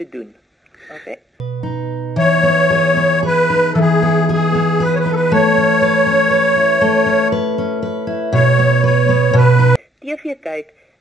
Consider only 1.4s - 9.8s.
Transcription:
Already playing: steel-string acoustic guitar B2 B3 F#4 B4
1.63 steel-string acoustic guitar D#4
2.16 steel-string acoustic guitar E3, accordion C#5
2.43 steel-string acoustic guitar B3
2.70 steel-string acoustic guitar G#4
2.97 steel-string acoustic guitar B3
3.23 steel-string acoustic guitar G#4, accordion B4
3.50 steel-string acoustic guitar D#4
3.73 steel-string acoustic guitar E3, accordion A4
3.81 accordion G#4
4.02 steel-string acoustic guitar B3
4.29 steel-string acoustic guitar G#4, accordion G#4
4.55 steel-string acoustic guitar B3
4.80 steel-string acoustic guitar G#4, accordion B4
4.95 accordion C#5
4.99 accordion B4
5.05 steel-string acoustic guitar D#4
5.11 accordion A4
5.15 accordion B4
5.32 steel-string acoustic guitar A3, accordion C#5
5.57 steel-string acoustic guitar C#4
5.82 steel-string acoustic guitar B4
6.06 steel-string acoustic guitar C#4
6.30 steel-string acoustic guitar B4
6.56 steel-string acoustic guitar E4
6.81 steel-string acoustic guitar A3
7.06 steel-string acoustic guitar C#4
7.32 steel-string acoustic guitar B4
7.58 steel-string acoustic guitar C#4
7.82 steel-string acoustic guitar B4
8.07 steel-string acoustic guitar E4
8.33 steel-string acoustic guitar B2, accordion C#5
8.59 steel-string acoustic guitar B3
8.84 steel-string acoustic guitar B4, accordion C#5
9.09 steel-string acoustic guitar B3
9.33 steel-string acoustic guitar B2, accordion B4
9.59 steel-string acoustic guitar D#4

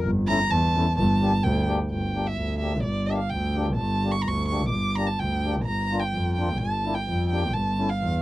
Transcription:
Already playing: accordion A#4
0.04 double bass G1
0.28 accordion A3 C#4 E4, violin A#5
0.50 double bass E2, violin A5
0.75 accordion A3 C#4 E4
0.97 double bass G1, violin A5
1.21 accordion A#3 D4 G4
1.44 double bass D2, violin G5
1.67 accordion A#3 D4 G4
1.91 double bass G1, violin G5
2.15 accordion A#3 D4 G4
2.27 violin E5
2.37 double bass D2
2.59 accordion A#3 D4 G4, violin E5
2.83 double bass G1, violin D5
3.06 accordion A#3 D4 G4, violin E5
3.18 violin F5
3.30 double bass D2, violin G5
3.56 accordion A#3 D4 G4
3.76 double bass G1, violin A5
4.03 accordion A#3 D4 G4
4.12 violin C#6
4.22 double bass D2, violin A#5
4.28 violin C#6
4.48 accordion A#3 D4 G4, violin C#6
4.69 double bass G1, violin D6
4.96 accordion A#3 D4 G4, violin A#5
5.07 violin A5
5.19 double bass D2, violin G5
5.45 accordion A#3 D4 G4
5.65 double bass G1, violin A#5
5.91 accordion A#3 D4 F4
6.00 violin G5
6.14 double bass F2
6.36 accordion A#3 D4 F4, violin G5
6.58 double bass G1, violin A5
6.85 accordion A#3 D4 E4
6.94 violin G5
7.08 double bass F2
7.30 accordion A#3 D4 G4, violin G5
7.53 double bass G1, violin A5
7.77 accordion A3 C#4 E4
7.89 violin F5
8.01 double bass E2

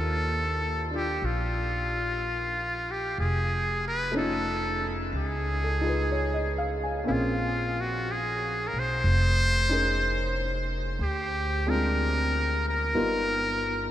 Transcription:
Already playing: upright bass D#2, grand piano A#3 D4 D#4 F4 G4 C5, muted trumpet A4
0.91 grand piano D4 F4
0.95 muted trumpet G4
1.22 upright bass A#1, muted trumpet F4
2.91 muted trumpet G4
3.18 upright bass F1, muted trumpet G#4
3.88 muted trumpet B4
4.12 grand piano A3 C#4
4.16 grand piano D#4 F4, muted trumpet A4
5.13 upright bass C#2, muted trumpet G#4
5.64 grand piano A4
5.81 grand piano D#4 F4 G#4
5.87 grand piano B4
6.12 grand piano C#5
6.34 grand piano D#5
6.58 grand piano F5
6.83 grand piano G#5
7.04 grand piano A#3 C4 C#4, muted trumpet E4
7.08 upright bass A#1, grand piano G#4 F5
7.12 muted trumpet F4
7.81 muted trumpet F#4
8.11 muted trumpet G#4
8.67 muted trumpet A#4
8.73 upright bass B1
8.79 muted trumpet C5
9.04 upright bass F1
9.69 grand piano C#4 D#4 G#4 A#4
10.99 upright bass D2, muted trumpet G4
11.66 grand piano G#3 C4 D4 F4 G#4, muted trumpet A#4
12.69 muted trumpet A#4
12.94 upright bass G1, grand piano G3 B3 D#4 F4 A#4

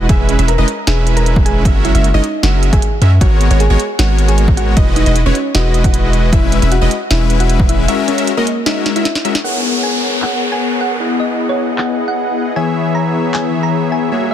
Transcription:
0.09 808-style bass E1, analog polysynth G#3 C#4 E4 B4 E5, synth pluck G#4 E5 G#5, kick, closed hi-hat
0.29 closed hi-hat
0.39 808-style bass E1, analog polysynth G#3 C#4 E4 B4 E5, synth pluck E5, closed hi-hat
0.48 synth pluck A#4 A#5, closed hi-hat
0.58 808-style bass E1, analog polysynth G#3 C#4 E4 B4 D#5, synth pluck D#5
0.68 closed hi-hat
0.87 808-style bass E1, analog polysynth G#3 C#4 E4 B4 E5, synth pluck G#4 E5 G#5, snare, closed hi-hat
1.07 closed hi-hat
1.17 synth pluck A#4 A#5, closed hi-hat
1.26 closed hi-hat
1.36 kick
1.46 synth pluck G#4 G#5, closed hi-hat
1.65 808-style bass F#1, analog polysynth G#3 C#4 F#4 A#4 E5, synth pluck E5, kick, closed hi-hat
1.85 synth pluck E4 E5, closed hi-hat
1.95 808-style bass F#1, analog polysynth G#3 C#4 F#4 A#4 E5, synth pluck E5, closed hi-hat
2.04 closed hi-hat
2.14 808-style bass F#1, analog polysynth G#3 C#4 F#4 A#4 D#5, synth pluck D#4 D#5
2.24 closed hi-hat
2.43 808-style bass F#1, analog polysynth G#3 C#4 F#4 A#4 E5, synth pluck F#4 E5 F#5, snare, closed hi-hat
2.63 closed hi-hat
2.73 808-style bass F#1, analog polysynth G#3 C#4 F#4 A#4 E5, synth pluck G#4 E5 G#5, kick, closed hi-hat
2.82 closed hi-hat
3.02 808-style bass F#2, analog polysynth G#3 C#4 F#4 A#4 E5, synth pluck E5, closed hi-hat
3.21 808-style bass G#1, analog polysynth G#3 B3 F#4 A#4 C#5, synth pluck F#4 C#5 F#5, kick, closed hi-hat
3.41 closed hi-hat
3.51 808-style bass G#1, analog polysynth G#3 B3 F#4 A#4 C#5, synth pluck C#5, closed hi-hat
3.60 synth pluck G#4 G#5, closed hi-hat
3.70 808-style bass G#1, analog polysynth G#3 B3 F#4 A#4 C#5, synth pluck C#5
3.80 closed hi-hat
3.99 808-style bass G#1, analog polysynth G#3 B3 F#4 A#4 C#5, synth pluck F#4 C#5 F#5, snare, closed hi-hat
4.18 closed hi-hat
4.28 synth pluck G#4 G#5, closed hi-hat
4.38 closed hi-hat
4.48 kick
4.57 synth pluck F#4 F#5, closed hi-hat
4.77 808-style bass E1, analog polysynth G#3 E4 F#4 B4 D#5, synth pluck D#5, kick, closed hi-hat
4.96 synth pluck D#4 D#5, closed hi-hat
5.06 808-style bass E1, analog polysynth G#3 E4 F#4 B4 D#5, synth pluck D#5, closed hi-hat
5.16 closed hi-hat
5.26 808-style bass E1, analog polysynth G#3 E4 F#4 B4 C#5, synth pluck C#4 C#5
5.35 closed hi-hat
5.55 808-style bass E1, analog polysynth G#3 E4 F#4 B4 D#5, synth pluck F#4 D#5 F#5, snare, closed hi-hat
5.74 closed hi-hat
5.84 synth pluck F#4 F#5, kick, closed hi-hat
5.94 closed hi-hat
6.13 closed hi-hat
6.32 808-style bass E1, analog polysynth G#3 C#4 E4 B4 E5, synth pluck E4 E5, kick, closed hi-hat
6.52 closed hi-hat
6.62 808-style bass E1, analog polysynth G#3 C#4 E4 B4 E5, synth pluck E5, closed hi-hat
6.72 synth pluck F#4 F#5, closed hi-hat
6.81 808-style bass E1, analog polysynth G#3 C#4 E4 B4 D#5, synth pluck D#5
6.91 closed hi-hat
7.10 808-style bass E1, analog polysynth G#3 C#4 E4 B4 E5, synth pluck E4 E5, snare, closed hi-hat
7.30 closed hi-hat
7.40 synth pluck F#4 F#5, closed hi-hat
7.50 closed hi-hat
7.60 kick
7.69 synth pluck E4 E5, closed hi-hat
7.88 analog polysynth G#3 C#4 F#4 A#4 E5, synth pluck E5, closed hi-hat
8.08 synth pluck C#4 C#5, closed hi-hat
8.18 analog polysynth G#3 C#4 F#4 A#4 E5, synth pluck E5, closed hi-hat
8.27 closed hi-hat
8.37 analog polysynth G#3 C#4 F#4 A#4 D#5, synth pluck A#3 A#4 D#5
8.47 closed hi-hat
8.66 analog polysynth G#3 C#4 F#4 A#4 E5, synth pluck D#4 D#5 E5, snare, closed hi-hat
8.86 snare, closed hi-hat
8.96 analog polysynth G#3 C#4 F#4 A#4 E5, synth pluck E4 E5, closed hi-hat
9.05 snare, closed hi-hat
9.15 snare
9.25 analog polysynth G#3 C#4 F#4 A#4 E5, synth pluck E5, closed hi-hat
9.35 snare
9.44 analog polysynth B3 G#4 A#4 C#5 F#5, synth pluck F#5, downlifter
9.83 synth pluck G#5
10.22 synth pluck F#5, clap
10.52 synth pluck G#5
10.81 synth pluck F#5
11.00 analog polysynth B3 E4 G#4 D#5 F#5
11.20 synth pluck D#5
11.49 synth pluck C#5
11.78 synth pluck F#5, clap
12.08 synth pluck F#5
12.56 analog polysynth E3 B3 E4 G#4 C#5 E5, synth pluck G#5, riser
12.95 synth pluck A#5
13.34 synth pluck G#5, clap
13.63 synth pluck A#5
13.92 synth pluck G#5
14.12 analog polysynth A#3 F#4 G#4 C#5 E5

